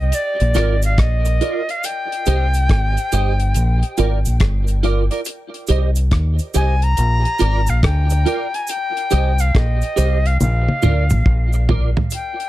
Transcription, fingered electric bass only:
0.00 0.11 C2 medium
0.41 0.55 A#1 loud
0.56 0.97 G#1 medium
0.99 1.39 A#1 medium
2.28 2.68 C2 medium
2.70 2.96 G#1 medium
3.13 3.54 G1 medium
3.56 3.82 A#1 loud
3.99 4.25 G#1 medium
4.27 4.40 A#1 medium
4.41 5.08 G1 medium
5.70 6.10 C2 medium
6.12 6.39 D#2 medium
6.56 6.96 C2 medium
6.98 7.24 A#1 loud
7.41 7.67 G#1 medium
7.69 7.83 A#1 medium
7.84 8.24 D2 medium
9.13 9.53 C2 medium
9.55 9.81 A#1 medium
9.98 10.39 C2 medium
10.41 10.67 A#1 medium
10.85 11.10 D2 medium
11.13 11.26 A#1 medium
11.26 11.94 A#1 medium

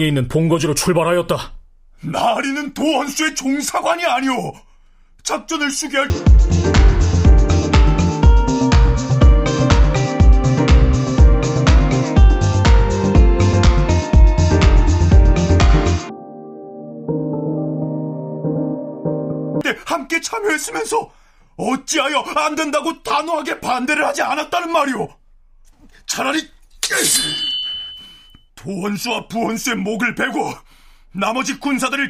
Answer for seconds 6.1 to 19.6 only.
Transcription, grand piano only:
6.64 6.73 D#3 medium
6.64 6.73 A3 medium
6.64 6.73 D4 medium
6.64 6.73 G4 loud
6.75 6.88 D#3 medium
6.75 6.88 A3 medium
6.75 6.89 D4 medium
6.75 6.89 G4 medium
7.24 7.71 D#3 medium
7.24 7.71 A3 medium
7.24 7.71 D4 medium
7.24 7.71 G4 loud
7.73 8.22 D#3 medium
7.73 8.22 A3 medium
7.73 8.22 D4 medium
7.73 8.22 G4 medium
9.21 9.56 D#3 medium
9.21 9.56 C4 medium
9.21 9.56 D4 medium
9.21 9.56 A#4 loud
9.58 10.54 D#3 medium
9.58 10.54 C4 medium
9.58 10.55 D4 medium
9.58 10.55 D5 medium
10.57 10.66 D#3 medium
10.57 10.66 C4 medium
10.57 10.67 D4 medium
10.57 10.67 A#4 medium
10.69 10.82 D#3 medium
10.69 10.82 C4 medium
10.69 10.82 D4 medium
10.69 10.82 A#4 medium
11.18 11.64 D#3 medium
11.18 11.65 C4 medium
11.18 11.65 D4 medium
11.18 11.65 A#4 loud
11.67 12.15 D#3 medium
11.67 12.15 C4 medium
11.67 12.15 D4 medium
11.67 12.16 A#4 medium
13.14 13.49 F3 medium
13.14 13.49 A#3 medium
13.14 13.50 C4 medium
13.14 13.50 A4 loud
13.52 13.87 F3 medium
13.52 13.87 A#3 medium
13.52 13.88 C4 medium
13.52 13.88 C5 medium
14.50 14.59 D#3 medium
14.50 14.60 A3 medium
14.50 14.60 D4 medium
14.50 14.60 G4 loud
14.62 14.75 D#3 medium
14.62 14.75 A3 medium
14.62 14.75 D4 medium
14.62 14.76 G4 medium
15.11 15.46 D#3 medium
15.11 15.47 A3 medium
15.11 15.47 G4 loud
15.11 15.47 D5 medium
15.49 15.71 D#3 medium
15.49 15.71 A3 medium
15.49 15.71 D4 medium
15.49 15.71 G4 medium
15.74 15.85 D#3 medium
15.74 15.85 A3 medium
15.74 15.85 D4 medium
15.74 15.86 G4 loud
17.08 17.43 D#3 medium
17.08 17.43 C4 medium
17.08 17.43 D4 medium
17.08 17.43 A#4 medium
17.45 18.41 D#3 medium
17.45 18.41 C4 medium
17.45 18.42 D#4 medium
17.45 18.42 D5 medium
18.44 18.53 D#3 medium
18.44 18.53 C4 medium
18.44 18.53 D4 medium
18.44 18.53 A#4 medium
18.55 18.69 D#3 medium
18.55 18.69 C4 medium
18.55 18.69 D4 medium
18.55 18.69 A#4 medium
19.05 19.51 D#3 medium
19.05 19.52 C4 medium
19.05 19.52 A#4 medium
19.05 19.52 D5 medium
19.54 19.61 D#3 medium
19.54 19.61 C4 medium
19.54 19.61 D4 medium
19.54 19.61 A#4 medium

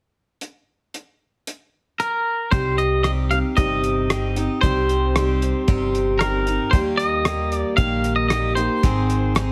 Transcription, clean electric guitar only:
2.00 2.54 A#4 medium
2.51 2.78 C5 medium
2.78 3.02 D#5 medium
3.03 3.11 D#5 medium
3.31 3.38 F5 medium
3.57 4.61 D#5 medium
4.61 6.25 C5 medium
6.19 6.74 A#4 medium
6.71 6.78 C5 medium
6.97 7.54 D#5 medium
7.54 7.76 D5 medium
7.77 8.15 F5 medium
8.16 8.27 D#5 medium
8.28 8.55 D#5 medium
8.55 9.52 C5 medium

